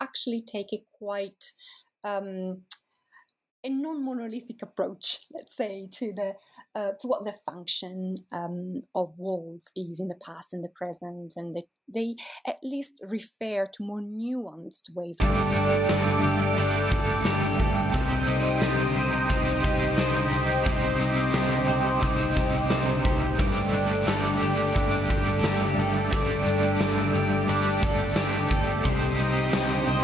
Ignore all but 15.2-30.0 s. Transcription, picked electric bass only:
15.22 15.51 G1 loud
15.55 15.86 G1 loud
15.90 16.20 G1 loud
16.24 16.54 G1 loud
16.58 16.88 G1 medium
16.92 17.22 G1 medium
17.26 17.56 G1 loud
17.60 17.90 G1 loud
17.94 18.24 C2 loud
18.28 18.58 C2 medium
18.62 18.92 C2 loud
18.96 19.26 C2 loud
19.30 19.60 C2 loud
19.64 19.94 C2 medium
19.98 20.28 C2 loud
20.31 20.62 C2 loud
20.66 20.96 C2 loud
21.00 21.30 C2 loud
21.34 21.64 C2 medium
21.68 21.99 C2 loud
22.03 22.33 C2 loud
22.37 22.67 C2 medium
22.70 23.01 C2 loud
23.05 23.39 C2 medium
23.39 23.69 G1 loud
23.73 24.03 G1 loud
24.07 24.37 G1 loud
24.42 24.72 G1 medium
24.76 25.06 G1 loud
25.10 25.40 G1 medium
25.43 25.74 G1 loud
25.78 26.08 G1 loud
26.13 26.42 G1 loud
26.46 26.76 G1 loud
26.81 27.11 G1 loud
27.14 27.44 G1 medium
27.49 27.79 G1 loud
27.83 28.13 G1 medium
28.17 28.47 G1 loud
28.51 28.81 G1 loud
28.85 29.15 C2 loud
29.19 29.49 C2 medium
29.54 29.84 C2 loud
29.88 30.04 C2 loud

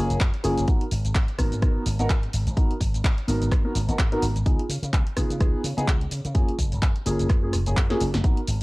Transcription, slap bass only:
0.11 0.17 F#1 medium
0.21 0.30 F#2 loud
0.45 0.53 F#1 medium
0.58 0.65 F#1 medium
0.92 1.01 G#1 medium
1.05 1.12 G#1 loud
1.39 1.48 G#1 medium
1.53 1.64 G#1 medium
1.62 1.71 G#2 medium
1.76 muted slap bass stroke soft
1.86 1.95 G#1 loud
1.99 2.06 G#1 medium
2.34 2.42 G#1 medium
2.47 2.53 G#1 loud
2.70 muted slap bass stroke soft
2.81 2.89 G#1 medium
2.94 3.01 G#1 loud
3.04 3.13 G#2 medium
3.28 3.37 G#1 medium
3.42 3.53 G#1 medium
3.65 muted slap bass stroke soft
3.75 3.84 G#1 loud
3.88 3.95 G#1 medium
3.99 4.15 G#2 medium
4.22 4.31 G#1 medium
4.36 4.43 G#1 loud
4.69 4.78 C#3 medium
4.83 4.90 C#3 loud
4.93 5.02 C#2 medium
5.17 5.26 C#3 medium
5.30 5.42 C#3 medium
5.41 5.49 C#2 medium
5.54 muted slap bass stroke soft
5.64 5.73 C#3 loud
5.78 5.84 C#3 medium
5.88 6.04 C#2 medium
6.11 6.20 C#3 medium
6.25 6.32 C#3 loud
6.35 6.44 F#2 loud
6.48 muted slap bass stroke soft
6.59 6.67 F#1 medium
6.73 6.79 F#1 loud
6.82 6.91 F#2 medium
7.06 7.15 F#1 medium
7.20 7.26 F#1 medium
7.54 7.62 F#1 medium
7.67 7.73 F#1 loud
7.77 7.93 F#2 loud
8.01 8.09 F#1 medium
8.14 8.21 F#1 medium
8.48 8.57 G#1 medium

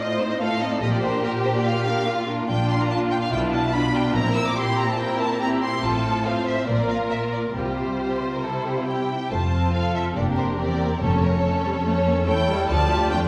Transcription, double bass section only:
0.82 1.21 A#1 soft
2.49 2.87 A#1 soft
3.32 3.71 B1 medium
4.16 4.54 A#1 soft
5.83 6.23 A1 soft
6.68 7.08 A#1 soft
7.54 7.96 C2 soft
9.31 9.71 F1 soft
10.16 10.56 F1 soft
11.01 11.40 F1 soft
12.69 13.08 D2 soft

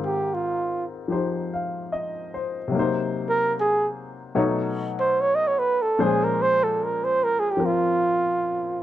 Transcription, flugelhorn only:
0.05 0.35 G4 medium
0.34 0.86 F4 medium
3.29 3.54 A#4 medium
3.60 3.90 G#4 medium
5.00 5.22 C5 medium
5.21 5.37 C#5 medium
5.35 5.49 D#5 medium
5.48 5.60 C#5 medium
5.59 5.83 B4 medium
5.82 6.05 A4 medium
6.03 6.25 G#4 medium
6.24 6.43 A#4 medium
6.42 6.65 C5 loud
6.63 6.85 A4 medium
6.84 7.06 A#4 medium
7.04 7.25 C5 medium
7.24 7.41 A#4 medium
7.40 7.52 G#4 medium
7.51 7.67 G4 medium
7.65 8.83 F4 medium

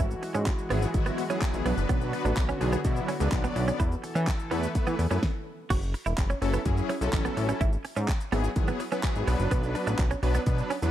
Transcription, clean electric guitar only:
0.23 muted clean electric guitar stroke soft
0.35 0.44 C#4 medium
0.70 0.79 B3 medium
1.06 1.15 B3 medium
1.18 muted clean electric guitar stroke soft
1.30 1.39 C#4 medium
1.66 1.75 B3 medium
1.89 1.98 B3 medium
2.13 muted clean electric guitar stroke medium
2.25 2.34 D4 medium
2.49 2.58 C#4 medium
2.61 muted clean electric guitar stroke soft
2.73 2.82 B3 medium
3.08 3.17 C#4 medium
3.44 3.53 B3 medium
3.56 muted clean electric guitar stroke soft
3.68 3.77 C#4 medium
3.80 3.89 E4 medium
4.04 muted clean electric guitar stroke soft
4.15 4.25 C#4 medium
4.51 4.60 B3 medium
4.87 4.96 B3 medium
4.99 muted clean electric guitar stroke soft
5.11 5.20 C#4 medium
5.70 5.79 F#4 medium
5.94 muted clean electric guitar stroke soft
6.06 6.15 E4 medium
6.30 6.39 C#4 medium
6.42 muted clean electric guitar stroke soft
6.54 6.63 B3 medium
6.89 6.98 C#4 medium
7.25 7.34 B3 medium
7.37 muted clean electric guitar stroke soft
7.49 7.58 C#4 medium
7.61 7.70 E4 medium
7.85 muted clean electric guitar stroke soft
7.96 8.06 C#4 medium
8.32 8.41 B3 medium
8.68 8.77 B3 medium
8.80 muted clean electric guitar stroke soft
8.92 9.01 C#4 medium
9.28 9.37 B3 medium
9.51 9.60 B3 medium
9.75 muted clean electric guitar stroke medium
9.87 9.96 D4 medium
10.11 10.20 C#4 medium
10.23 muted clean electric guitar stroke soft
10.35 10.44 B3 medium
10.70 10.79 C#4 medium

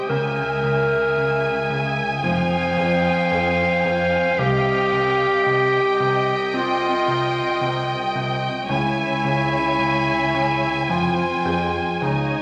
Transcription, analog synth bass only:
0.10 0.42 C#3 medium
0.64 0.96 C#3 medium
1.17 1.49 C#3 soft
1.70 2.02 C#3 medium
2.24 2.56 F3 medium
2.77 3.10 F2 medium
3.31 3.64 F2 medium
3.85 4.17 F2 medium
4.39 4.71 C3 medium
4.93 5.25 C3 medium
5.46 5.79 C3 soft
6.00 6.32 C3 medium
6.54 6.86 C4 medium
7.08 7.40 C3 medium
7.61 7.94 C3 medium
8.15 8.48 C3 medium
8.70 9.02 C#3 medium
9.25 9.58 C#3 soft
9.79 10.12 C#3 soft
10.35 10.68 C#3 medium
10.90 11.23 F3 soft
11.45 11.79 F2 soft
12.02 12.36 C#3 medium

